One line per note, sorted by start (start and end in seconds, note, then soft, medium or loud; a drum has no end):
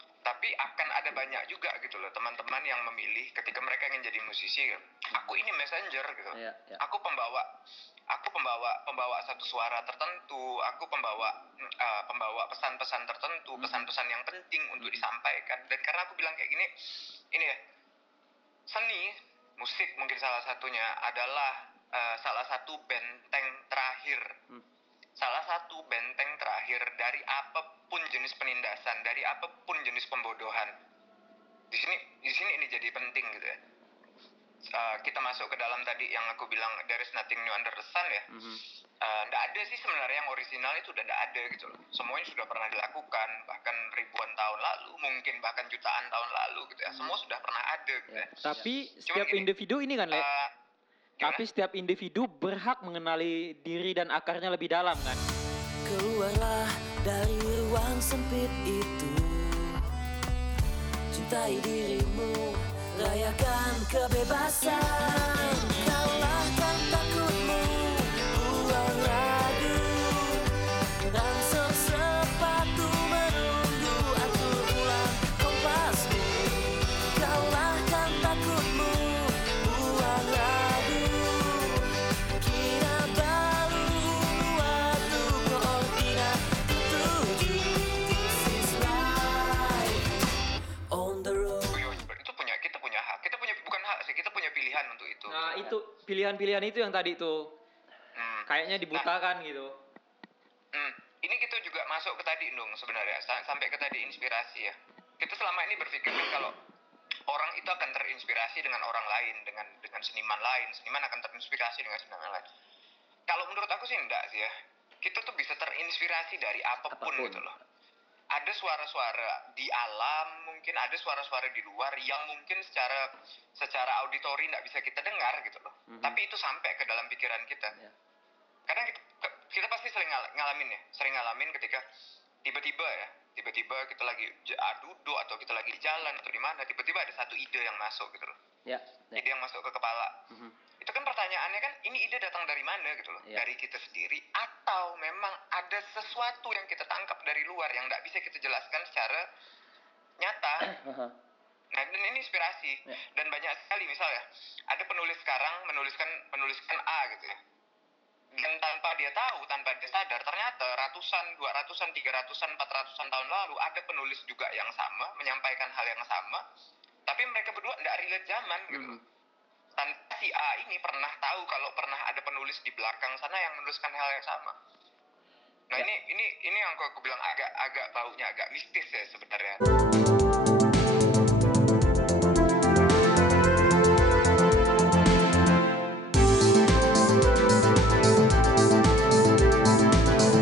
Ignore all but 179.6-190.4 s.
179.60 185.56 C3 medium
179.60 181.78 G3 medium
179.60 181.78 A3 medium
179.60 185.56 E4 medium
179.65 179.86 A1 loud
179.65 179.76 A2 medium
179.65 179.76 C4 medium
179.65 179.76 E4 medium
179.65 179.76 G4 medium
179.65 179.78 A4 loud
179.65 179.76 A4 loud
179.65 181.80 A4 medium
179.65 kick loud
179.65 closed hi-hat medium
179.79 180.03 A2 medium
179.79 180.03 C4 medium
179.79 180.03 E4 medium
179.79 180.03 G4 medium
179.79 180.03 A4 loud
179.79 closed hi-hat soft
179.92 180.03 A2 loud
179.92 180.97 G4 medium
179.92 snare soft
179.92 closed hi-hat loud
180.06 180.16 A2 loud
180.06 180.30 A2 medium
180.06 180.30 C4 medium
180.06 180.30 E4 medium
180.06 180.30 G4 medium
180.06 180.30 A4 loud
180.06 closed hi-hat medium
180.19 180.30 A1 loud
180.19 kick medium
180.19 closed hi-hat medium
180.33 180.49 A2 medium
180.33 180.49 C4 medium
180.33 180.49 E4 medium
180.33 180.49 G4 medium
180.33 180.49 A4 medium
180.33 closed hi-hat soft
180.46 180.57 A2 medium
180.46 closed hi-hat medium
180.60 180.70 A2 medium
180.60 180.72 A2 medium
180.60 180.72 C4 medium
180.60 180.72 E4 medium
180.60 180.72 G4 medium
180.60 180.72 A4 loud
180.60 closed hi-hat medium
180.73 180.84 A1 loud
180.73 180.85 A2 medium
180.73 180.85 C4 medium
180.73 180.85 E4 medium
180.73 180.85 G4 medium
180.73 180.85 A4 loud
180.73 snare loud
180.73 closed hi-hat medium
180.87 181.11 A2 medium
180.87 181.11 C4 medium
180.87 181.11 E4 medium
180.87 181.11 G4 medium
180.87 181.11 A4 loud
180.87 closed hi-hat soft
181.00 181.11 A2 loud
181.00 closed hi-hat medium
181.14 181.24 A2 loud
181.14 181.30 A2 medium
181.14 181.30 C4 medium
181.14 181.30 E4 medium
181.14 181.30 G4 medium
181.14 181.30 A4 loud
181.14 closed hi-hat medium
181.27 181.48 A1 medium
181.27 closed hi-hat medium
181.41 181.64 A2 loud
181.41 181.64 C4 medium
181.41 181.64 E4 medium
181.41 181.64 G4 medium
181.41 181.64 B4 loud
181.41 closed hi-hat soft
181.55 181.65 A2 loud
181.55 closed hi-hat medium
181.55 mid tom medium
181.68 181.79 A2 loud
181.68 181.80 F3 medium
181.68 181.80 C4 medium
181.68 181.80 E4 medium
181.68 181.80 G4 medium
181.68 181.80 A4 loud
181.68 closed hi-hat medium
181.82 182.03 F1 loud
181.82 181.92 F3 medium
181.82 185.56 F3 medium
181.82 185.56 A3 medium
181.82 181.92 C4 medium
181.82 181.92 E4 medium
181.82 181.92 F4 medium
181.82 185.56 F4 medium
181.82 181.92 A4 loud
181.82 kick loud
181.82 closed hi-hat medium
181.95 182.19 F3 medium
181.95 182.19 C4 medium
181.95 182.19 E4 medium
181.95 182.19 F4 medium
181.95 182.19 A4 loud
181.95 closed hi-hat soft
182.09 182.19 F2 loud
182.09 closed hi-hat medium
182.22 182.33 F2 loud
182.22 182.46 F3 medium
182.22 182.46 C4 medium
182.22 182.46 E4 medium
182.22 182.46 F4 medium
182.22 182.46 A4 loud
182.22 closed hi-hat medium
182.36 182.46 F1 loud
182.36 182.64 E4 medium
182.36 closed hi-hat medium
182.49 182.65 F3 medium
182.49 182.65 C4 medium
182.49 182.65 E4 medium
182.49 182.65 F4 medium
182.49 182.65 A4 medium
182.49 closed hi-hat soft
182.63 182.73 F2 medium
182.63 182.91 G4 medium
182.63 closed hi-hat medium
182.76 182.87 F2 medium
182.76 182.88 F3 loud
182.76 182.88 C4 medium
182.76 182.88 E4 medium
182.76 182.88 F4 medium
182.76 182.88 A4 loud
182.76 closed hi-hat medium
182.90 183.00 F1 medium
182.90 183.01 F3 loud
182.90 183.01 C4 medium
182.90 183.01 E4 medium
182.90 183.01 F4 medium
182.90 183.01 A4 loud
182.90 183.18 A4 loud
182.90 snare loud
182.90 closed hi-hat medium
183.03 183.27 F3 medium
183.03 183.27 C4 medium
183.03 183.27 E4 medium
183.03 183.27 F4 medium
183.03 183.27 A4 loud
183.03 closed hi-hat soft
183.17 183.27 F2 medium
183.17 183.45 B4 loud
183.17 closed hi-hat medium
183.30 183.41 F2 loud
183.30 183.46 F3 loud
183.30 183.46 C4 medium
183.30 183.46 E4 medium
183.30 183.46 F4 medium
183.30 183.46 A4 loud
183.30 closed hi-hat medium
183.44 183.65 F1 medium
183.44 183.69 C5 loud
183.44 closed hi-hat medium
183.57 183.80 F3 loud
183.57 183.80 C4 medium
183.57 183.80 E4 medium
183.57 183.80 F4 medium
183.57 183.80 C5 loud
183.57 closed hi-hat soft
183.71 183.81 F2 medium
183.71 183.99 A4 loud
183.71 closed hi-hat medium
183.84 183.95 F2 medium
183.84 183.96 F3 medium
183.84 183.96 C4 medium
183.84 183.96 E4 medium
183.84 183.96 F4 medium
183.84 183.96 A4 loud
183.84 closed hi-hat medium
183.98 184.19 F1 loud
183.98 184.08 F3 medium
183.98 184.08 C4 medium
183.98 184.08 E4 medium
183.98 184.08 F4 medium
183.98 184.08 A4 loud
183.98 184.23 B4 loud
183.98 kick loud
183.98 closed hi-hat medium
184.11 184.35 F3 medium
184.11 184.35 C4 medium
184.11 184.35 E4 medium
184.11 184.35 F4 medium
184.11 184.35 A4 loud
184.11 closed hi-hat soft
184.25 184.35 F2 loud
184.25 185.29 A4 loud
184.25 closed hi-hat medium
184.38 184.49 F2 loud
184.38 184.62 F3 medium
184.38 184.62 C4 medium
184.38 184.62 E4 medium
184.38 184.62 F4 medium
184.38 184.62 A4 loud
184.38 closed hi-hat medium
184.52 184.62 F1 loud
184.52 kick medium
184.52 closed hi-hat medium
184.65 184.81 F3 medium
184.65 184.81 C4 medium
184.65 184.81 E4 medium
184.65 184.81 F4 medium
184.65 184.81 A4 medium
184.65 closed hi-hat soft
184.79 184.89 F2 medium
184.79 closed hi-hat medium
184.92 185.03 F2 medium
184.92 185.04 F3 loud
184.92 185.04 C4 medium
184.92 185.04 E4 medium
184.92 185.04 F4 medium
184.92 185.04 A4 loud
184.92 closed hi-hat medium
185.06 185.16 F1 loud
185.06 185.17 F3 loud
185.06 185.17 C4 medium
185.06 185.17 E4 medium
185.06 185.17 F4 medium
185.06 185.17 A4 loud
185.06 snare loud
185.06 closed hi-hat medium
185.19 185.30 F3 medium
185.19 185.30 C4 medium
185.19 185.30 E4 medium
185.19 185.30 F4 medium
185.19 185.30 A4 loud
185.19 closed hi-hat soft
185.33 185.43 F2 loud
185.33 185.45 F3 medium
185.33 185.44 C4 medium
185.33 185.45 E4 medium
185.33 185.45 F4 medium
185.33 185.45 C5 medium
185.33 closed hi-hat medium
185.46 185.57 F2 loud
185.46 185.58 F3 loud
185.46 185.58 C4 medium
185.46 185.58 E4 medium
185.46 185.58 F4 medium
185.46 185.58 C5 loud
185.46 closed hi-hat medium
186.14 186.35 A1 loud
186.14 186.24 A2 loud
186.14 190.41 C3 medium
186.14 190.41 G3 medium
186.14 190.41 A3 medium
186.14 186.24 C4 medium
186.14 186.24 E4 medium
186.14 190.41 E4 medium
186.14 186.24 G4 medium
186.14 188.28 G4 medium
186.14 186.70 G4 loud
186.14 186.24 A4 loud
186.14 kick loud
186.14 closed hi-hat medium
186.14 tambourine soft
186.14 crash loud
186.27 186.51 A2 medium
186.27 186.51 C4 medium
186.27 186.51 E4 medium
186.27 186.51 G4 medium
186.27 186.51 A4 loud
186.27 closed hi-hat soft
186.27 tambourine soft
186.41 186.52 A2 loud
186.41 open hi-hat medium
186.41 tambourine medium
186.55 186.65 A2 loud
186.55 186.78 A2 medium
186.55 186.78 C4 medium
186.55 186.78 E4 medium
186.55 186.78 G4 medium
186.55 186.78 A4 loud
186.55 closed hi-hat soft
186.55 tambourine soft
186.68 186.79 A1 loud
186.68 187.18 C5 loud
186.68 kick loud
186.68 snare loud
186.68 closed hi-hat medium
186.68 tambourine soft
186.82 186.97 A2 medium
186.82 186.97 C4 medium
186.82 186.97 E4 medium
186.82 186.97 G4 medium
186.82 186.97 A4 medium
186.82 closed hi-hat soft
186.82 tambourine soft
186.95 187.06 A2 medium
186.95 open hi-hat medium
186.95 tambourine medium
187.08 187.19 A2 medium
187.08 187.20 A2 loud
187.08 187.20 C4 medium
187.08 187.20 E4 medium
187.08 187.20 G4 medium
187.08 187.20 A4 loud
187.08 closed hi-hat soft
187.08 tambourine soft
187.22 187.33 A1 medium
187.22 187.34 A2 loud
187.22 187.34 C4 loud
187.22 187.34 E4 medium
187.22 187.34 G4 medium
187.22 187.34 A4 loud
187.22 187.78 B4 loud
187.22 kick loud
187.22 closed hi-hat loud
187.22 tambourine soft
187.35 187.59 A2 medium
187.35 187.59 C4 medium
187.35 187.59 E4 medium
187.35 187.59 G4 medium
187.35 187.59 A4 loud
187.35 snare soft
187.35 closed hi-hat soft
187.35 tambourine soft
187.49 187.60 A2 medium
187.49 open hi-hat medium
187.49 tambourine medium
187.63 187.78 A2 loud
187.63 187.73 A2 loud
187.63 187.78 C4 medium
187.63 187.78 E4 medium
187.63 187.78 G4 medium
187.63 187.78 A4 loud
187.63 closed hi-hat soft
187.63 tambourine soft
187.76 187.97 A1 medium
187.76 188.32 A4 loud
187.76 kick loud
187.76 snare loud
187.76 closed hi-hat medium
187.76 tambourine soft
187.90 188.13 A2 loud
187.90 188.13 C4 medium
187.90 188.13 E4 medium
187.90 188.13 G4 medium
187.90 188.13 B4 loud
187.90 closed hi-hat soft
187.90 tambourine soft
188.03 188.14 A2 loud
188.03 open hi-hat medium
188.03 tambourine medium
188.17 188.27 A2 medium
188.17 188.28 A2 medium
188.17 188.28 C4 medium
188.17 188.28 E4 medium
188.17 188.28 G4 medium
188.17 188.28 A4 medium
188.17 closed hi-hat soft
188.17 mid tom medium
188.17 tambourine soft
188.30 188.51 A1 loud
188.30 188.40 A2 medium
188.30 188.41 C4 medium
188.30 188.40 E4 medium
188.30 188.41 G4 medium
188.30 188.86 G4 loud
188.30 188.40 A4 loud
188.30 190.41 A4 medium
188.30 kick loud
188.30 closed hi-hat loud
188.30 tambourine soft
188.44 188.68 A2 medium
188.44 188.68 C4 medium
188.44 188.68 E4 medium
188.44 188.68 G4 medium
188.44 188.68 A4 loud
188.44 closed hi-hat soft
188.44 tambourine soft
188.57 188.68 A2 loud
188.57 open hi-hat medium
188.57 tambourine medium
188.70 188.81 A2 loud
188.70 188.95 A2 medium
188.70 188.95 C4 medium
188.70 188.94 E4 medium
188.70 188.95 G4 medium
188.70 188.95 A4 loud
188.70 closed hi-hat soft
188.70 tambourine soft
188.84 188.95 A1 loud
188.84 189.40 A4 loud
188.84 kick loud
188.84 snare loud
188.84 closed hi-hat loud
188.84 tambourine soft
188.98 189.14 A2 medium
188.98 189.14 C4 medium
188.98 189.14 E4 medium
188.98 189.14 G4 medium
188.98 189.14 A4 medium
188.98 closed hi-hat soft
188.98 tambourine soft
189.11 189.22 A2 medium
189.11 open hi-hat medium
189.11 tambourine medium
189.25 189.35 A2 medium
189.25 189.36 A2 loud
189.25 189.36 C4 medium
189.25 189.36 E4 medium
189.25 189.36 G4 medium
189.25 189.36 A4 loud
189.25 closed hi-hat soft
189.25 tambourine soft
189.38 189.49 A1 loud
189.38 189.50 A2 loud
189.38 189.50 C4 medium
189.38 189.50 E4 medium
189.38 189.50 G4 medium
189.38 189.64 G4 loud
189.38 189.50 A4 loud
189.38 kick loud
189.38 closed hi-hat loud
189.38 tambourine soft
189.52 189.76 A2 medium
189.52 189.76 C4 medium
189.52 189.76 E4 medium
189.52 189.76 G4 medium
189.52 189.76 A4 loud
189.52 closed hi-hat soft
189.52 tambourine soft
189.65 189.76 A2 loud
189.65 190.16 E4 medium
189.65 open hi-hat medium
189.65 tambourine medium
189.79 189.89 A2 loud
189.79 189.95 A2 loud
189.79 189.95 C4 medium
189.79 189.95 E4 medium
189.79 189.95 G4 medium
189.79 189.95 A4 loud
189.79 closed hi-hat soft
189.79 tambourine soft
189.92 190.13 A1 loud
189.92 kick loud
189.92 snare loud
189.92 closed hi-hat medium
189.92 tambourine soft
190.06 190.29 A2 medium
190.06 190.29 C4 medium
190.06 190.29 E4 medium
190.06 190.29 G4 medium
190.06 190.29 B4 loud
190.06 closed hi-hat soft
190.06 tambourine soft
190.19 190.30 A2 loud
190.19 open hi-hat medium
190.19 tambourine medium
190.33 190.41 A2 loud
190.33 190.41 F3 medium
190.33 190.41 C4 medium
190.33 190.41 E4 medium
190.33 190.41 G4 medium
190.33 190.41 A4 loud
190.33 closed hi-hat soft
190.33 mid tom medium
190.33 tambourine soft